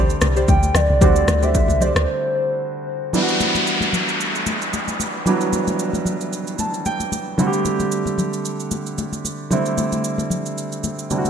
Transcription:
0.00 0.15 D2 loud
0.00 0.97 D3 medium
0.00 0.98 G3 medium
0.00 0.98 A3 medium
0.00 0.98 C4 medium
0.00 1.02 G4 medium
0.10 shaker medium
0.21 0.45 C2 loud
0.21 cross-stick medium
0.21 high conga medium
0.21 shaker medium
0.36 0.47 G4 medium
0.36 0.47 C5 medium
0.36 0.47 D5 medium
0.36 shaker medium
0.48 0.71 D2 loud
0.48 0.77 G5 loud
0.48 kick loud
0.48 high conga medium
0.48 shaker medium
0.63 high conga soft
0.63 shaker medium
0.75 0.88 D2 medium
0.75 1.45 D5 loud
0.75 cross-stick medium
0.75 high conga medium
0.75 low conga medium
0.75 shaker loud
0.90 1.00 C2 medium
1.01 1.25 D2 loud
1.01 3.10 D3 medium
1.01 3.10 G3 medium
1.01 3.10 A3 medium
1.01 3.11 C4 medium
1.01 3.11 F#4 medium
1.01 1.39 G4 medium
1.01 1.39 C5 medium
1.01 1.39 D5 loud
1.01 kick loud
1.01 low conga medium
1.01 shaker medium
1.16 shaker medium
1.28 1.64 D2 loud
1.28 cross-stick medium
1.28 high conga medium
1.28 shaker medium
1.42 1.78 G4 medium
1.42 1.78 C5 medium
1.42 1.79 D5 medium
1.42 1.84 E5 loud
1.42 high conga medium
1.42 shaker medium
1.55 kick loud
1.55 shaker medium
1.68 1.92 C2 medium
1.68 high conga medium
1.68 shaker medium
1.81 2.06 G4 medium
1.81 2.06 C5 medium
1.81 2.06 D5 medium
1.81 1.98 D5 loud
1.81 low conga medium
1.81 shaker medium
1.96 2.06 D2 medium
1.96 2.88 C5 medium
1.96 cross-stick loud
1.96 shaker medium
3.13 5.22 E3 medium
3.13 5.22 G3 medium
3.13 5.23 B3 medium
3.13 5.23 D4 medium
3.13 3.22 E4 medium
3.13 downlifter medium
3.13 low conga medium
3.13 shaker medium
3.22 5.27 F#4 medium
3.28 shaker medium
3.40 high conga medium
3.40 shaker medium
3.55 high conga medium
3.55 shaker medium
3.67 shaker medium
3.81 high conga medium
3.81 shaker soft
3.93 low conga medium
3.93 shaker medium
4.09 shaker soft
4.21 shaker medium
4.35 shaker soft
4.46 high conga medium
4.46 shaker medium
4.62 shaker soft
4.73 high conga medium
4.73 shaker medium
4.88 high conga soft
4.88 shaker medium
5.00 high conga medium
5.00 shaker medium
5.25 7.34 E3 medium
5.25 7.36 F#3 medium
5.25 7.35 G3 medium
5.25 7.35 B3 medium
5.25 7.35 D4 medium
5.25 low conga medium
5.25 shaker medium
5.41 shaker medium
5.53 high conga medium
5.53 shaker medium
5.67 high conga medium
5.67 shaker medium
5.79 shaker medium
5.93 high conga medium
5.93 shaker medium
6.05 low conga medium
6.05 shaker medium
6.21 shaker medium
6.33 shaker medium
6.47 shaker soft
6.59 6.84 A5 medium
6.59 high conga medium
6.59 shaker medium
6.74 shaker medium
6.85 7.35 G5 medium
6.85 high conga medium
6.85 shaker medium
7.00 high conga soft
7.00 shaker medium
7.12 high conga medium
7.12 shaker medium
7.38 9.47 D3 medium
7.38 9.47 G3 medium
7.38 9.47 A3 medium
7.38 9.48 C4 medium
7.38 7.47 F#4 medium
7.38 low conga medium
7.38 shaker medium
7.47 9.51 G4 medium
7.53 shaker medium
7.65 high conga medium
7.65 shaker medium
7.80 high conga medium
7.80 shaker medium
7.92 shaker medium
8.06 high conga medium
8.06 shaker medium
8.18 low conga medium
8.18 shaker medium
8.33 shaker soft
8.45 shaker medium
8.60 shaker soft
8.71 high conga medium
8.71 shaker medium
8.86 shaker soft
8.98 high conga medium
8.98 shaker medium
9.13 high conga soft
9.13 shaker medium
9.25 high conga medium
9.25 shaker medium
9.50 11.07 D3 medium
9.50 11.07 G3 medium
9.50 11.08 A3 medium
9.50 11.08 C4 medium
9.50 11.08 E4 medium
9.50 low conga medium
9.50 shaker medium
9.66 shaker medium
9.78 high conga medium
9.78 shaker medium
9.92 high conga medium
9.92 shaker medium
10.04 shaker medium
10.18 high conga medium
10.18 shaker medium
10.30 low conga medium
10.30 shaker medium
10.46 shaker soft
10.58 shaker medium
10.72 shaker soft
10.84 high conga medium
10.84 shaker medium
10.99 shaker soft
11.10 11.29 D3 medium
11.10 11.29 G3 medium
11.10 11.29 A3 medium
11.10 11.29 C4 medium
11.10 11.18 E4 medium
11.10 high conga medium
11.10 shaker medium
11.18 11.29 F#4 medium
11.25 high conga soft
11.25 shaker medium

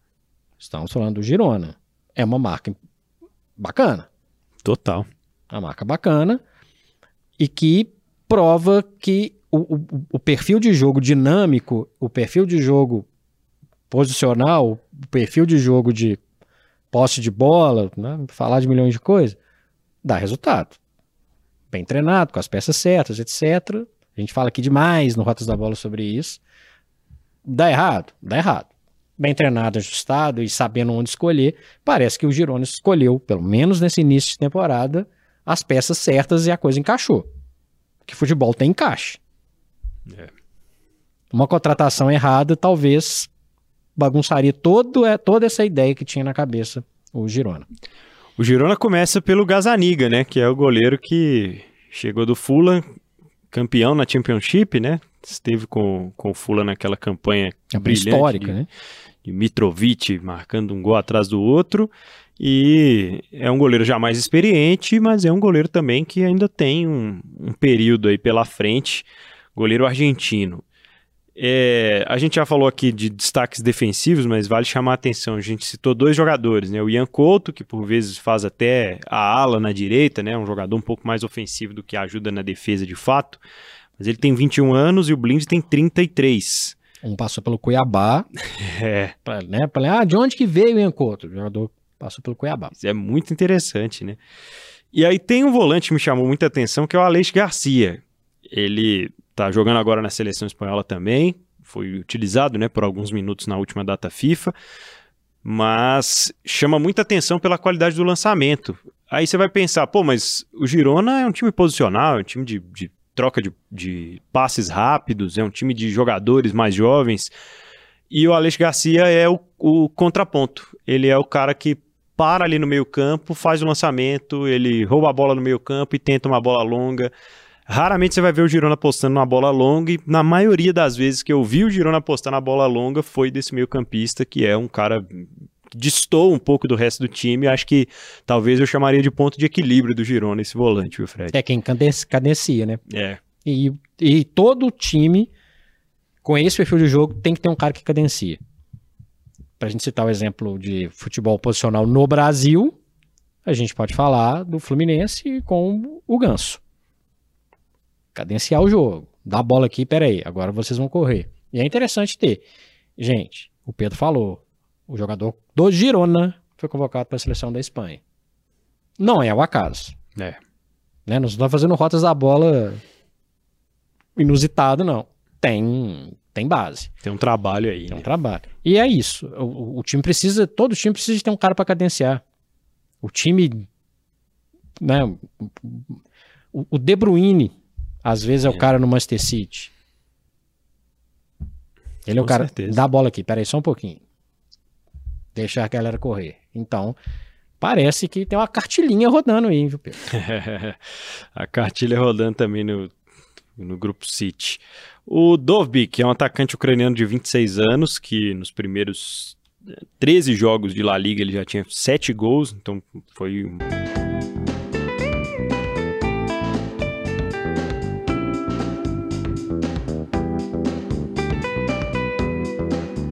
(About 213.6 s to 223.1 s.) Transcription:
213.60 213.92 A3 medium
213.60 213.92 C4 medium
213.60 213.92 E4 medium
213.60 213.70 G4 medium
213.60 213.92 A4 loud
213.70 213.84 F#1 medium
213.70 214.21 E4 loud
213.70 closed hi-hat medium
213.85 snare soft
213.95 214.20 E1 loud
213.95 215.98 G3 medium
213.95 215.98 B3 medium
213.95 215.98 E4 medium
213.95 215.98 G4 medium
213.95 kick loud
213.95 closed hi-hat medium
214.21 closed hi-hat medium
214.36 214.60 E1 medium
214.47 snare loud
214.47 closed hi-hat medium
214.72 214.86 D2 loud
214.72 214.88 A4 medium
214.72 snare soft
214.72 closed hi-hat medium
214.87 214.99 B4 medium
214.87 muted fretless electric bass stroke soft
214.98 215.23 D2 medium
214.98 215.38 D5 medium
214.98 closed hi-hat medium
215.13 kick medium
215.24 closed hi-hat medium
215.38 215.63 B1 medium
215.38 215.50 B4 medium
215.50 215.76 B4 medium
215.50 snare loud
215.50 closed hi-hat medium
215.64 kick medium
215.76 215.89 E2 medium
215.76 216.02 A4 medium
215.76 closed hi-hat medium
216.01 216.26 A1 loud
216.01 218.04 A3 medium
216.01 218.04 C4 medium
216.01 218.04 E4 medium
216.01 216.28 G4 medium
216.01 218.04 A4 medium
216.01 kick loud
216.01 closed hi-hat medium
216.27 216.54 E4 medium
216.27 closed hi-hat medium
216.41 216.66 A1 medium
216.41 snare soft
216.53 snare loud
216.53 closed hi-hat medium
216.79 216.92 F#1 medium
216.79 217.06 D5 medium
216.79 kick medium
216.79 closed hi-hat medium
216.93 muted fretless electric bass stroke soft
217.05 217.29 F#1 medium
217.05 217.31 A4 medium
217.05 closed hi-hat medium
217.19 kick medium
217.30 218.07 G4 medium
217.30 closed hi-hat medium
217.45 217.69 E2 medium
217.56 snare medium
217.56 closed hi-hat medium
217.70 kick loud
217.82 217.95 G1 medium
217.82 closed hi-hat medium
218.07 218.32 A#1 loud
218.07 220.09 C4 medium
218.07 220.10 C#4 medium
218.07 220.10 E4 medium
218.07 219.59 E4 medium
218.07 220.10 G4 medium
218.07 kick loud
218.07 closed hi-hat medium
218.33 closed hi-hat medium
218.48 218.72 A#1 medium
218.48 snare soft
218.59 snare loud
218.59 closed hi-hat medium
218.85 218.98 G1 medium
218.85 kick medium
218.85 closed hi-hat medium
218.99 muted fretless electric bass stroke soft
219.11 219.35 G1 loud
219.11 closed hi-hat medium
219.25 kick medium
219.36 closed hi-hat medium
219.50 219.75 E2 medium
219.62 snare loud
219.62 closed hi-hat medium
219.76 kick medium
219.88 220.01 D#2 medium
219.88 closed hi-hat medium
220.13 220.38 E2 loud
220.13 222.15 G3 medium
220.13 222.15 B3 medium
220.13 222.15 E4 medium
220.13 222.15 G4 loud
220.13 kick loud
220.13 closed hi-hat medium
220.39 closed hi-hat medium
220.53 220.78 E2 medium
220.65 snare loud
220.65 closed hi-hat medium
220.90 221.04 D2 loud
220.90 kick medium
220.90 closed hi-hat medium
221.05 muted fretless electric bass stroke soft
221.16 221.41 D2 loud
221.16 221.32 G4 medium
221.16 closed hi-hat medium
221.30 221.43 A4 medium
221.30 kick medium
221.42 221.68 B4 medium
221.42 closed hi-hat medium
221.56 221.80 B1 medium
221.67 221.93 D5 medium
221.67 snare loud
221.67 closed hi-hat medium
221.82 kick medium
221.93 222.07 B1 loud
221.93 222.94 B4 medium
221.93 closed hi-hat medium
222.19 222.43 E2 loud
222.19 223.11 G3 medium
222.19 223.11 B3 medium
222.19 223.11 E4 medium
222.19 223.11 F#4 medium
222.19 kick loud
222.19 closed hi-hat medium
222.45 closed hi-hat medium
222.59 222.83 E2 medium
222.71 snare loud
222.71 closed hi-hat medium
222.96 223.10 D2 medium
222.96 closed hi-hat soft

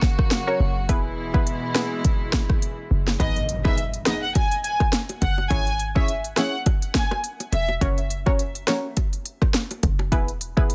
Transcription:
0.00 0.85 C#3 medium
0.00 0.87 F#3 medium
0.00 0.87 A#3 medium
0.00 0.87 F#4 medium
0.00 kick medium
0.00 snare medium
0.19 kick medium
0.19 cross-stick medium
0.30 cross-stick medium
0.30 snare loud
0.30 closed hi-hat medium
0.47 0.63 C#4 medium
0.47 0.63 F#4 medium
0.47 0.63 A#4 medium
0.47 0.63 C#5 medium
0.60 0.91 F#1 medium
0.89 1.72 E1 loud
0.89 3.18 B2 medium
0.89 3.17 E3 medium
0.89 3.18 G#3 medium
0.89 1.30 B3 medium
0.89 1.30 E4 medium
0.89 3.18 E4 medium
0.89 1.30 G#4 medium
0.89 1.30 B4 loud
0.89 kick loud
0.89 closed hi-hat medium
1.34 1.72 B3 medium
1.34 1.72 E4 medium
1.34 1.73 G#4 medium
1.34 1.73 B4 medium
1.34 kick medium
1.47 closed hi-hat medium
1.75 2.02 B3 medium
1.75 2.02 E4 medium
1.75 2.02 G#4 medium
1.75 2.03 B4 medium
1.75 cross-stick medium
1.75 snare loud
2.04 kick medium
2.04 closed hi-hat medium
2.32 kick medium
2.32 cross-stick medium
2.32 snare loud
2.49 kick medium
2.49 cross-stick medium
2.62 closed hi-hat medium
2.91 3.17 F#1 medium
3.07 snare medium
3.20 4.02 G#1 loud
3.20 3.38 B3 loud
3.20 3.38 D#4 medium
3.20 3.38 G#4 medium
3.20 3.38 B4 loud
3.20 3.33 D#5 loud
3.20 kick loud
3.20 closed hi-hat medium
3.20 impact medium
3.20 high bongo medium
3.36 closed hi-hat soft
3.49 closed hi-hat medium
3.65 3.80 B3 medium
3.65 3.80 D#4 medium
3.65 3.80 G#4 medium
3.65 3.80 B4 medium
3.65 3.75 E5 medium
3.65 kick medium
3.65 high bongo medium
3.78 closed hi-hat medium
3.94 closed hi-hat medium
4.05 4.25 B3 medium
4.05 4.25 D#4 medium
4.05 4.25 G#4 medium
4.05 4.25 B4 medium
4.05 4.19 D#5 medium
4.05 cross-stick loud
4.05 snare loud
4.05 closed hi-hat medium
4.05 low bongo medium
4.22 4.33 F#5 medium
4.35 4.48 G#5 medium
4.35 kick medium
4.35 closed hi-hat medium
4.35 high bongo medium
4.51 closed hi-hat medium
4.64 4.77 G#5 medium
4.64 closed hi-hat medium
4.80 kick medium
4.80 cross-stick medium
4.80 high bongo medium
4.92 cross-stick medium
4.92 snare loud
4.92 closed hi-hat medium
5.09 closed hi-hat medium
5.09 high bongo soft
5.22 5.48 F#1 medium
5.22 5.35 F#5 medium
5.22 kick medium
5.22 closed hi-hat medium
5.22 low bongo medium
5.38 high bongo medium
5.50 6.33 G#1 loud
5.50 5.69 C#4 medium
5.50 5.69 E4 medium
5.50 5.69 G#4 medium
5.50 5.69 C#5 loud
5.50 5.74 G#5 loud
5.50 kick loud
5.50 closed hi-hat medium
5.50 high bongo medium
5.67 closed hi-hat medium
5.79 closed hi-hat medium
5.95 6.11 C#4 medium
5.95 6.11 E4 medium
5.95 6.11 G#4 medium
5.95 6.11 C#5 medium
5.95 6.06 E5 medium
5.95 kick medium
5.95 high bongo medium
6.08 closed hi-hat medium
6.24 closed hi-hat medium
6.36 6.55 C#4 medium
6.36 6.55 E4 medium
6.36 6.56 G#4 medium
6.36 6.56 C#5 medium
6.36 6.50 F#5 medium
6.36 cross-stick loud
6.36 snare loud
6.36 closed hi-hat medium
6.36 low bongo medium
6.66 kick loud
6.66 closed hi-hat medium
6.66 high bongo medium
6.82 closed hi-hat medium
6.94 7.08 G#5 medium
6.94 kick medium
6.94 cross-stick medium
6.94 snare loud
6.94 closed hi-hat medium
7.11 cross-stick medium
7.11 high bongo medium
7.24 closed hi-hat medium
7.40 closed hi-hat medium
7.40 high bongo medium
7.52 7.79 E1 loud
7.52 7.65 E5 medium
7.52 closed hi-hat medium
7.52 low bongo medium
7.69 high bongo medium
7.81 8.64 F#1 loud
7.81 8.00 C#4 loud
7.81 8.00 F#4 medium
7.81 8.00 A#4 medium
7.81 8.00 C#5 loud
7.81 kick loud
7.81 closed hi-hat medium
7.81 high bongo medium
7.98 closed hi-hat medium
8.10 closed hi-hat medium
8.26 8.42 C#4 medium
8.26 8.42 F#4 medium
8.26 8.42 A#4 medium
8.26 8.42 C#5 medium
8.26 kick medium
8.26 high bongo medium
8.39 closed hi-hat medium
8.55 closed hi-hat medium
8.67 8.86 C#4 medium
8.67 8.86 F#4 medium
8.67 8.86 A#4 medium
8.67 8.86 C#5 medium
8.67 cross-stick loud
8.67 snare loud
8.67 closed hi-hat medium
8.67 low bongo medium
8.97 kick loud
8.97 closed hi-hat medium
8.97 high bongo medium
9.13 closed hi-hat medium
9.25 closed hi-hat medium
9.42 kick medium
9.42 cross-stick medium
9.42 high bongo medium
9.53 cross-stick medium
9.53 snare loud
9.53 closed hi-hat medium
9.71 closed hi-hat medium
9.71 high bongo medium
9.83 10.14 F#1 loud
9.83 kick medium
9.83 closed hi-hat medium
9.83 low bongo medium
9.99 high bongo medium
10.12 10.74 E1 loud
10.12 10.30 B3 medium
10.12 10.30 E4 medium
10.12 10.31 G#4 medium
10.12 10.31 B4 loud
10.12 kick loud
10.12 closed hi-hat medium
10.12 high bongo medium
10.28 closed hi-hat medium
10.41 closed hi-hat medium
10.57 10.72 B3 medium
10.57 10.72 E4 medium
10.57 10.73 G#4 medium
10.57 10.73 B4 medium
10.57 kick medium
10.57 high bongo medium
10.70 closed hi-hat medium

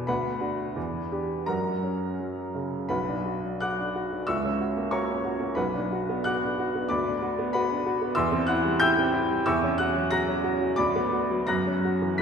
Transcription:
0.00 0.12 E2 medium
0.00 0.11 B2 medium
0.00 0.11 B3 medium
0.00 0.11 D4 medium
0.00 0.11 D5 medium
0.00 0.07 B5 medium
0.00 0.11 D6 medium
0.07 0.74 D2 medium
0.07 1.43 B4 medium
0.07 1.43 F#5 medium
0.07 1.47 B5 medium
0.41 0.72 D4 soft
0.41 0.72 F#4 medium
0.76 1.45 E2 medium
1.11 1.44 D4 medium
1.11 1.44 G4 medium
1.46 2.86 F#2 medium
1.46 2.51 A#4 medium
1.46 2.51 F#5 soft
1.46 2.54 A#5 medium
1.83 2.40 C#4 soft
2.20 2.76 F#3 medium
2.55 2.90 C#3 soft
2.89 4.23 B1 medium
2.89 3.57 B4 medium
2.89 3.57 F#5 medium
2.89 3.60 B5 medium
3.08 3.37 D4 medium
3.25 3.54 F#4 medium
3.44 3.71 F#3 soft
3.60 3.89 F#4 medium
3.60 4.23 F#5 medium
3.60 4.23 D6 medium
3.60 4.27 F#6 medium
3.80 4.05 D4 medium
3.95 4.21 F#4 medium
4.12 4.28 F#3 soft
4.27 5.53 C#2 medium
4.27 4.88 E5 medium
4.27 4.88 C#6 medium
4.27 4.91 E6 medium
4.45 4.70 C#4 medium
4.60 4.86 F#4 medium
4.77 5.02 A#3 medium
4.91 5.18 F#4 medium
4.91 5.53 C#5 medium
4.91 5.53 A#5 medium
4.91 5.56 C#6 medium
5.09 5.34 C#4 medium
5.25 5.50 F#4 medium
5.40 5.56 A#3 medium
5.55 6.86 B1 medium
5.55 6.21 B4 medium
5.55 6.21 F#5 medium
5.55 6.25 B5 medium
5.74 6.02 D4 medium
5.92 6.19 F#4 medium
6.09 6.36 B3 medium
6.24 6.52 F#4 medium
6.24 6.86 F#5 medium
6.24 6.86 D6 medium
6.24 6.90 F#6 loud
6.43 6.68 D4 medium
6.59 6.84 F#4 medium
6.75 6.91 B3 medium
6.89 8.13 D2 medium
6.89 7.50 D5 medium
6.89 7.50 B5 medium
6.89 7.53 D6 medium
7.07 7.32 D4 medium
7.22 7.48 F#4 medium
7.39 7.64 B3 medium
7.53 7.80 F#4 medium
7.53 8.13 B4 medium
7.53 8.13 F#5 medium
7.53 8.16 B5 medium
7.71 7.95 D4 medium
7.86 8.11 F#4 medium
8.02 8.17 B3 medium
8.15 9.42 E2 medium
8.15 8.46 E5 medium
8.15 8.46 C6 medium
8.15 8.48 E6 loud
8.32 8.58 C4 medium
8.47 8.74 E4 medium
8.47 8.79 F#5 medium
8.47 8.80 F#6 loud
8.65 8.91 G3 medium
8.80 9.07 E4 medium
8.80 9.42 G5 medium
8.80 9.42 E6 medium
8.80 9.45 G6 loud
8.97 9.23 C4 medium
9.13 9.39 E4 medium
9.30 9.46 G3 medium
9.46 10.74 E2 medium
9.46 9.77 E5 medium
9.46 9.77 C#6 medium
9.46 9.79 E6 loud
9.63 9.89 C#4 medium
9.78 10.06 F#4 medium
9.78 10.10 F#5 medium
9.78 10.10 F#6 loud
9.96 10.22 F#3 medium
10.11 10.38 F#4 medium
10.11 10.74 A#5 medium
10.11 10.74 F#6 medium
10.11 10.77 A#6 loud
10.28 10.54 C#4 medium
10.44 10.71 F#4 medium
10.61 10.78 F#3 medium
10.76 11.47 D2 medium
10.76 11.44 D5 medium
10.76 11.44 B5 medium
10.76 11.48 D6 loud
10.96 11.24 B3 medium
11.12 11.41 F#4 medium
11.31 11.49 F#3 medium
11.47 12.17 F#2 medium
11.47 12.14 A#5 medium
11.47 12.15 F#6 medium
11.47 12.18 A#6 medium
11.66 11.94 C#4 medium
11.85 12.12 F#4 medium
12.02 12.19 E3 soft
12.18 12.22 B5 medium
12.18 12.22 F#6 medium
12.18 12.22 B6 medium

